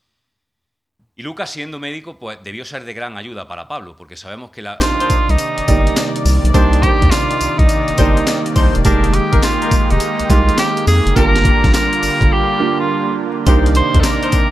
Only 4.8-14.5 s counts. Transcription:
Already playing: C3 D#3 G3 A#3 D4 D#4 D5
4.81 F4, snare, clap, closed hi-hat, tambourine
5.00 D4 D#4 A#4 C5, closed hi-hat
5.10 C2, kick, closed hi-hat, tambourine
5.29 C2 D#4, closed hi-hat
5.38 closed hi-hat, tambourine
5.58 G1, closed hi-hat
5.68 G1 G3 A#3 D#4 D5, kick, closed hi-hat, tambourine
5.87 closed hi-hat
5.97 snare, clap, closed hi-hat, tambourine
6.16 closed hi-hat
6.25 C2, open hi-hat, tambourine
6.44 B1, closed hi-hat
6.54 C2 G3 A#3 D4 D#4 A#4 C5, kick, closed hi-hat, tambourine
6.73 closed hi-hat
6.82 D4 D#4 G4 A#4 C5, kick, closed hi-hat
7.02 D#2, kick, closed hi-hat
7.11 F4, snare, clap, closed hi-hat, tambourine
7.31 closed hi-hat
7.41 C2, closed hi-hat, tambourine
7.58 C2 D#4, kick, closed hi-hat
7.69 closed hi-hat, tambourine
7.88 G1, closed hi-hat
7.98 G1 G3 A#3 D4 D#4 A#4 C5 D5, kick, closed hi-hat, tambourine
8.17 closed hi-hat
8.27 snare, clap, closed hi-hat, tambourine
8.46 closed hi-hat
8.55 C2 D4 D#4 A#4 C5, kick, open hi-hat, tambourine
8.75 E1, closed hi-hat
8.84 F1 G#3 A#3 D4 D#4 G4 G#4 A#4, kick, closed hi-hat, tambourine
9.04 closed hi-hat
9.14 G4, closed hi-hat
9.32 G1 D#4 G4 G#4 A#4, kick, closed hi-hat
9.43 F4, snare, clap, closed hi-hat, tambourine
9.61 D#4 G4 G#4 A#4, closed hi-hat
9.71 F1, kick, closed hi-hat, tambourine
9.90 F1 D#4, closed hi-hat
10.00 closed hi-hat, tambourine
10.19 C2, closed hi-hat
10.30 C2 G#3 A#3 D#4 F4 G4, kick, closed hi-hat, tambourine
10.49 closed hi-hat
10.58 G4, snare, clap, closed hi-hat, tambourine
10.77 closed hi-hat
10.87 F2 G#4, open hi-hat, tambourine
11.06 F#1, closed hi-hat
11.15 G1 D3 G3 A#3 D4 F4 G4 A#4, kick, closed hi-hat, tambourine
11.36 snare, closed hi-hat
11.44 D4 F4 G4 A#4, kick, closed hi-hat
11.64 A#1, kick, snare, closed hi-hat
11.74 A#4, snare, clap, closed hi-hat, tambourine
11.93 closed hi-hat
12.02 G1, open hi-hat, tambourine
12.21 G1, kick, closed hi-hat
12.33 G4
12.60 A#3 D4 F4 G4
12.80 F4
13.46 C2 C3 D#3 A#3 D4 D#4 G4 A#4 C5 D5, kick, closed hi-hat, tambourine
13.66 closed hi-hat
13.75 C5, closed hi-hat
13.94 D#2 D4 D#4 A#4 C5, kick, closed hi-hat
14.00 A4, snare, closed hi-hat, tambourine
14.04 A#4, clap
14.23 D4 D#4 A#4 C5, closed hi-hat
14.32 C2, kick, closed hi-hat, tambourine

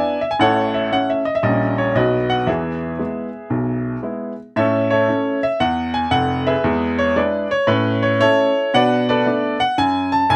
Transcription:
Already playing: B3 D4 E4 D5 E5 G#5
0.21 E5
0.31 G#5
0.39 A1 A2 A4 C#5 F#5
0.74 E5
0.92 A3 C#4 E4 F#5
1.10 E5
1.25 D#5
1.35 E5
1.43 A#1 A#2 G3 C#4 E4 D#5
1.78 C#5
1.95 B1 B2 F#3 B3 F#4 B4 D#5
2.30 F#5
2.46 E2 E3 G#4 B4 E5
2.99 G#3 B3 E4
3.50 B1 B2
4.03 G#3 B3 E4
4.56 A2 C#4 A4 C#5 E5
4.90 E4 A4 C#5
5.08 A3 C#4 E4
5.43 E5
5.60 E2 F#5
5.94 G#5
6.11 F1 F2 F#5
6.47 G#4 B4 E5
6.64 E2 G#3
6.99 C#5
7.16 G#3 D4 E4 G#4 B4 D5
7.51 C#5
7.67 A2 C#4 B4
8.03 C#5
8.20 A3 C#4 E4 A4 C#5
8.74 B2 D4 B4 D5 F#5
9.09 A4 B4 D5
9.26 A3 B3 D4
9.60 F#5
9.78 F#2 G#5
10.12 A5
10.30 F1 F2 G#5

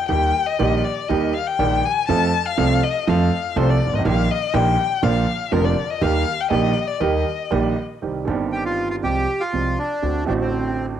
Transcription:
0.09 D#2 D#3 G3 A#3 G4 G5
0.46 D#5
0.59 A#1 A#2 D#3 G3 A#3 G4
0.84 D5
1.09 D#2 D#3 G3 A#3 G4 D#5
1.34 F5
1.47 G5
1.59 A#1 A#2 D#3 G3 A#3 G4
1.85 G#5
2.08 F2 F3 A3 C4 A4 A5
2.46 F5
2.57 C2 C3 F3 A3 C4 A4
2.84 D#5
3.07 F2 F3 A3 C4 A4 F5
3.56 C2 C3 F3 A3 C4 A4 C5
3.70 D5
3.87 G1
3.93 G#1 D#5
3.99 A1
4.05 A#1 A#2 D#3 G3 A#3 G4 F5
4.31 D#5
4.53 A#1 A#2 D#3 G3 A#3 G4 G5
5.02 A#1 A#2 D3 F3 A#3 F4 F5
5.52 F1 F2 D3 F3 A#3 F4 A#4
5.65 D5
5.90 D#5
6.01 D#2 D#3 G3 A#3 G4 F5
6.40 G5
6.50 A#1 A#2 D#3 G3 A#3 G4 D#5
6.87 D5
7.00 D#2 D#3 G3 A#3 G4 D#5
7.51 A#1 A#2 D#3 G3 A#3 G4
8.02 C2 C3 D#3 G3 C4 G4
8.25 G1 G2 D#3 G3 C4
8.29 G4
8.52 G4
8.65 F4
8.90 F4
9.02 C2 C3 F3 G#3 C4 G4
9.40 F4
9.53 C2 C3 F3 G#3 C4 G4
9.79 D4
10.02 D2 D3 A3 C4 F#4
10.25 A1 A2 D3 A3 C4 D4 F#4
10.41 C4

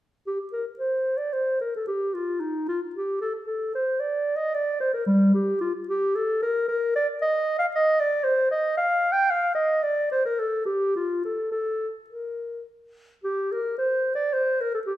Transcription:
0.27 G4
0.53 A#4
0.79 C5
1.17 D5
1.33 C5
1.61 A#4
1.76 A4
1.87 G4
2.14 F4
2.40 D#4
2.68 F4
2.95 G4
3.21 A4
3.47 A4
3.75 C5
4.00 D5
4.36 D#5
4.54 D5
4.80 C5
4.94 A#4
5.06 G3
5.34 G4
5.61 F4
5.88 G4
6.16 A4
6.42 A#4
6.68 A#4
6.96 D5
7.22 D#5
7.59 F5
7.75 D#5
8.00 D5
8.24 C5
8.51 D#5
8.77 F5
9.12 G5
9.30 F5
9.55 D#5
9.83 D5
10.11 C5
10.25 A#4
10.39 A4
10.65 G4
10.96 F4
11.25 A4
11.52 A4
12.10 A#4
13.24 G4
13.52 A#4
13.78 C5
14.15 D5
14.33 C5
14.60 A#4
14.74 A4
14.87 G4

